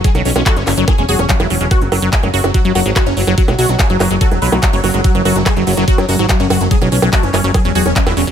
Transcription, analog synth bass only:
0.15 B1
0.25 B1
0.36 B1
0.56 F#1
0.67 F#1
0.77 F#1
0.98 E1
1.09 E1
1.19 E1
1.40 E1
1.50 E1
1.61 E1
1.81 F#1
1.92 F#1
2.02 F#1
2.23 F#1
2.34 F#1
2.44 F#1
2.65 F#2
2.75 F#1
2.86 G#1
3.06 F#1
3.17 F#1
3.27 F#1
3.48 B1
3.59 B1
3.69 B1
3.90 F#1
4.00 F#1
4.11 F#1
4.31 E1
4.42 B1
4.52 B1
4.73 F#1
4.84 F#1
4.94 F#1
5.15 F#1
5.25 F#1
5.36 F#1
5.57 F#1
5.67 F#1
5.77 F#1
5.98 F#2
6.09 F#1
6.19 G#1
6.40 F#1
6.50 F#1
6.61 F#1
6.82 B1
6.92 B1
7.02 B1
7.23 F#1
7.34 F#1
7.44 F#1
7.65 E1
7.75 E1
7.86 E1
8.06 E1
8.17 E1
8.27 E1

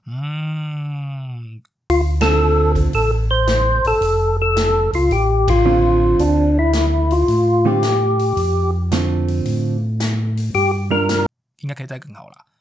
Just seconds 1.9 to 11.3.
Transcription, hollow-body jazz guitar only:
2.22 D3 A3 C4 F4
5.65 D3 A3 C4 F4
7.65 D3 A3 C4 F4
8.92 D3 A3 C4 F4
10.91 G3 D4 F4 A#4

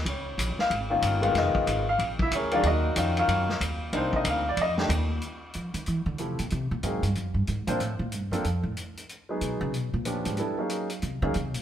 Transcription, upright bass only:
0.05 C#2
0.38 A#1
0.57 muted upright bass stroke
0.70 G#1
1.02 G1
1.34 F1
1.54 muted upright bass stroke
1.67 G#1
1.99 A#1
2.31 D2
2.63 D#2
2.96 F2
3.28 F#2
3.61 D#2
3.93 C2
4.24 D2
4.57 F2
4.89 D#2
5.55 F3
5.74 D#3
5.88 E3
6.06 D3
6.20 C3
6.39 A#2
6.52 C3
6.71 A#2
6.83 G#2
7.03 G2
7.16 F#2
7.34 G2
7.48 G#2
7.67 A#2
7.80 A2
7.99 A#2
8.13 G2
8.31 F#2
8.45 F2
8.63 A2
9.41 B2
9.61 C#3
9.74 B2
9.94 A#2
10.26 G#2
11.03 C3
11.22 C#3
11.35 C3
11.55 A#2

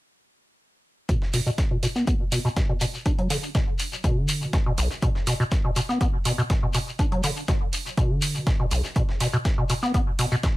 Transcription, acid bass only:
1.09 B2
1.34 B2
1.46 B2
1.71 B2
1.83 B2
1.96 B3
2.07 B3
2.32 B2
2.45 B2
2.57 B2
2.69 B2
2.81 B2
3.06 D4
3.19 F#3
3.30 D3
3.55 B2
4.04 B2
4.17 D3
4.42 C#3
4.53 B2
4.66 B2
4.78 B1
5.02 B2
5.27 B2
5.40 B2
5.65 B2
5.76 B2
5.89 B3
6.01 B3
6.25 B2
6.38 B2
6.50 B2
6.63 B2
6.75 B2
6.99 D4
7.12 F#3
7.24 D3
7.48 B2
7.98 B2
8.10 D3
8.35 C#3
8.47 B2
8.60 B2
8.71 B1
8.96 B2
9.20 B2
9.33 B2
9.58 B2
9.70 B2
9.83 B3
9.94 B3
10.19 B2
10.32 B2
10.44 B2

